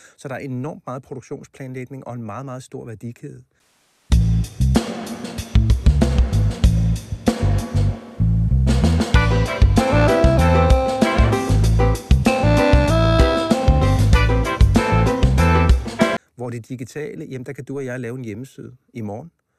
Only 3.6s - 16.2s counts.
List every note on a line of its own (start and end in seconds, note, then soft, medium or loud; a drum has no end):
4.12 4.39 A1 medium
4.12 kick loud
4.12 closed hi-hat loud
4.44 closed hi-hat medium
4.60 4.73 C2 medium
4.60 closed hi-hat medium
4.75 snare loud
4.75 closed hi-hat loud
5.07 closed hi-hat medium
5.24 snare soft
5.38 muted fingered electric bass stroke soft
5.38 closed hi-hat medium
5.55 5.68 A2 medium
5.55 kick medium
5.70 kick medium
5.70 closed hi-hat medium
5.86 6.00 D2 medium
5.86 kick medium
5.86 snare soft
6.00 6.15 C2 medium
6.00 snare loud
6.00 closed hi-hat medium
6.18 kick medium
6.32 6.47 G#1 medium
6.32 closed hi-hat medium
6.50 snare soft
6.64 6.91 A1 loud
6.64 kick loud
6.64 closed hi-hat loud
6.96 closed hi-hat medium
7.12 muted fingered electric bass stroke soft
7.27 muted fingered electric bass stroke soft
7.27 snare loud
7.27 closed hi-hat loud
7.42 7.55 G1 medium
7.58 closed hi-hat medium
7.74 7.87 G1 medium
7.74 snare soft
8.20 8.47 A1 medium
8.51 8.78 C2 medium
8.69 snare medium
8.82 8.97 E2 medium
8.82 snare medium
9.00 snare medium
9.14 9.41 A1 loud
9.14 9.24 D4 loud
9.14 9.24 B4 loud
9.14 9.24 D5 loud
9.14 muted hollow-body jazz guitar stroke soft
9.14 kick loud
9.14 crash medium
9.31 9.44 C4 medium
9.31 9.44 G4 medium
9.31 9.45 B4 medium
9.45 9.56 G3 medium
9.45 9.56 E4 medium
9.45 9.56 C5 medium
9.45 muted hollow-body jazz guitar stroke soft
9.45 closed hi-hat medium
9.62 9.74 G1 loud
9.62 muted hollow-body jazz guitar stroke soft
9.62 kick medium
9.76 10.02 E3 medium
9.76 9.94 C4 medium
9.76 10.02 C4 medium
9.76 10.02 A4 loud
9.76 muted fingered electric bass stroke soft
9.76 snare loud
9.76 closed hi-hat loud
9.93 10.05 A1 medium
9.93 10.08 D4 loud
9.93 muted hollow-body jazz guitar stroke soft
10.07 10.29 C4 medium
10.07 10.39 E4 medium
10.07 10.24 G4 medium
10.07 10.23 B4 medium
10.07 closed hi-hat medium
10.24 10.37 C2 medium
10.24 muted hollow-body jazz guitar stroke soft
10.24 kick medium
10.24 snare soft
10.38 10.65 E2 medium
10.38 10.64 E3 medium
10.38 11.32 C4 medium
10.38 10.64 C4 medium
10.38 10.64 A4 loud
10.38 muted hollow-body jazz guitar stroke soft
10.38 closed hi-hat medium
10.55 10.68 C4 medium
10.55 10.68 G4 medium
10.55 10.69 B4 medium
10.69 muted hollow-body jazz guitar stroke soft
10.69 kick medium
10.69 closed hi-hat medium
10.86 muted hollow-body jazz guitar stroke soft
10.86 snare soft
11.01 11.27 G3 medium
11.01 11.27 E4 loud
11.01 11.27 C5 medium
11.01 muted hollow-body jazz guitar stroke soft
11.01 snare loud
11.01 closed hi-hat medium
11.17 11.31 A2 loud
11.17 muted hollow-body jazz guitar stroke soft
11.17 kick medium
11.17 snare soft
11.32 11.54 C4 medium
11.32 11.48 G4 medium
11.32 11.48 C5 medium
11.32 open hi-hat medium
11.48 11.64 G#1 medium
11.48 muted hollow-body jazz guitar stroke soft
11.48 snare soft
11.48 closed hi-hat medium
11.63 11.91 A1 medium
11.63 muted hollow-body jazz guitar stroke soft
11.63 closed hi-hat medium
11.79 11.93 C4 medium
11.79 11.93 G4 medium
11.79 11.94 B4 medium
11.95 muted hollow-body jazz guitar stroke soft
11.95 closed hi-hat medium
12.11 12.24 C2 medium
12.11 muted hollow-body jazz guitar stroke soft
12.11 kick medium
12.11 closed hi-hat medium
12.25 12.45 C4 medium
12.25 muted fingered electric bass stroke soft
12.25 snare loud
12.25 closed hi-hat loud
12.43 12.56 A1 medium
12.43 12.91 D4 loud
12.43 muted hollow-body jazz guitar stroke soft
12.57 12.78 C4 medium
12.57 12.74 G4 medium
12.57 12.73 B4 medium
12.57 closed hi-hat medium
12.73 12.86 C2 medium
12.73 kick medium
12.73 snare soft
12.88 13.15 A1 medium
12.88 13.52 E4 loud
12.88 muted hollow-body jazz guitar stroke soft
12.88 closed hi-hat medium
13.04 muted hollow-body jazz guitar stroke soft
13.19 13.41 C4 medium
13.19 13.35 G4 medium
13.19 13.34 B4 medium
13.19 kick medium
13.19 closed hi-hat medium
13.35 muted hollow-body jazz guitar stroke medium
13.35 snare soft
13.50 13.97 C4 medium
13.50 muted hollow-body jazz guitar stroke soft
13.50 snare loud
13.50 closed hi-hat medium
13.67 13.81 D2 medium
13.67 muted hollow-body jazz guitar stroke soft
13.67 kick medium
13.81 13.96 G1 loud
13.81 14.03 C4 medium
13.81 13.98 G4 medium
13.81 13.98 C5 medium
13.81 open hi-hat medium
13.98 14.13 G#1 loud
13.98 muted hollow-body jazz guitar stroke soft
13.98 snare soft
13.98 closed hi-hat medium
14.12 14.40 A1 loud
14.12 14.23 D4 loud
14.12 14.23 B4 loud
14.12 14.23 D5 loud
14.12 muted hollow-body jazz guitar stroke soft
14.12 kick loud
14.12 closed hi-hat loud
14.29 14.42 C4 medium
14.29 14.43 G4 medium
14.29 14.43 B4 medium
14.43 14.55 G3 medium
14.43 14.55 E4 medium
14.43 14.55 C5 medium
14.43 muted hollow-body jazz guitar stroke soft
14.43 closed hi-hat medium
14.60 14.74 G1 medium
14.60 muted hollow-body jazz guitar stroke medium
14.60 kick medium
14.60 closed hi-hat medium
14.75 15.01 E3 medium
14.75 15.02 C4 loud
14.75 15.01 A4 loud
14.75 muted fingered electric bass stroke soft
14.75 snare loud
14.75 closed hi-hat medium
14.92 15.05 A1 medium
14.92 muted hollow-body jazz guitar stroke soft
15.06 15.28 C4 medium
15.06 15.22 G4 medium
15.06 15.21 B4 medium
15.06 closed hi-hat medium
15.22 15.36 C2 medium
15.22 muted hollow-body jazz guitar stroke soft
15.22 kick medium
15.22 snare soft
15.37 15.65 E2 medium
15.37 15.63 E3 loud
15.37 15.63 C4 loud
15.37 15.63 A4 loud
15.37 muted hollow-body jazz guitar stroke soft
15.37 closed hi-hat medium
15.54 15.68 C4 medium
15.54 15.69 G4 medium
15.54 15.69 B4 medium
15.69 muted hollow-body jazz guitar stroke soft
15.69 kick medium
15.69 closed hi-hat medium
15.85 muted hollow-body jazz guitar stroke soft
15.85 snare soft
15.99 16.17 G3 loud
15.99 16.17 E4 loud
15.99 16.17 C5 medium
15.99 muted hollow-body jazz guitar stroke soft
15.99 snare loud
15.99 closed hi-hat medium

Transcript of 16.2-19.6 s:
Hvor det digitale, jamen der kan du og jeg lave en hjemmeside i morgen.